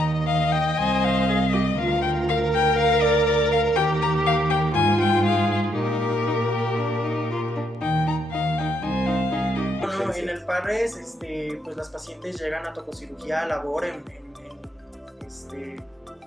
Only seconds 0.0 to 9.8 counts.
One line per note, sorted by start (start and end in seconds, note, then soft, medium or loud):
0.00 0.74 D#2 medium
0.00 1.73 D#5 medium
0.27 0.54 F5 loud
0.52 0.79 G5 medium
0.78 1.76 C2 medium
0.78 1.25 C5 medium
0.78 1.06 G#5 loud
1.04 1.55 F5 loud
1.29 1.37 G#4 medium
1.53 1.61 G4 medium
1.53 1.80 D#5 medium
1.78 3.71 D2 medium
1.78 2.30 F4 medium
1.78 4.70 A#4 medium
1.78 2.02 F5 loud
2.02 2.10 G5 medium
2.29 3.78 A#4 medium
2.29 2.37 F5 loud
2.54 2.78 G5 loud
2.78 3.03 F5 loud
3.02 3.26 D5 loud
3.27 3.50 D5 loud
3.52 3.60 F5 loud
3.76 4.76 D#2 medium
3.76 4.74 G4 loud
3.76 3.84 G5 loud
4.02 4.10 A#5 loud
4.26 4.34 F5 loud
4.50 4.58 G5 loud
4.74 5.75 G#2 medium
4.74 5.72 F4 medium
4.74 5.24 F4 medium
4.74 4.99 G#5 loud
5.01 5.25 G5 loud
5.25 5.75 G#4 medium
5.25 5.50 F5 medium
5.52 5.60 F5 medium
5.74 7.58 A#2 medium
5.74 6.18 D#4 medium
5.74 7.53 G4 medium
5.74 7.52 A#4 medium
6.27 6.35 D#4 medium
6.52 6.80 G4 medium
6.78 7.05 D4 medium
7.03 7.30 D#4 medium
7.31 7.39 F4 medium
7.56 7.64 D4 soft
7.81 8.27 D#2 medium
7.81 7.89 D#4 medium
7.81 8.06 G5 medium
8.07 8.15 D#4 soft
8.07 8.16 A#5 medium
8.31 8.77 D#2 medium
8.31 8.42 D#4 soft
8.31 8.60 F5 medium
8.58 8.67 D#4 soft
8.58 8.85 G5 medium
8.83 9.26 C2 medium
8.83 8.91 D#4 soft
8.83 9.29 C5 medium
8.83 9.08 G#5 medium
9.06 9.15 D#4 soft
9.06 9.57 F5 medium
9.32 9.75 C2 medium
9.32 9.40 D#4 medium
9.32 9.56 G#4 medium
9.56 9.64 D#4 soft
9.56 9.65 G4 medium
9.56 9.81 D#5 medium
9.80 9.83 F5 medium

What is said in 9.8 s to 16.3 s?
urgencias? En el Parres, este, pues las pacientes llegan a tococirugía labor en, en- en, este,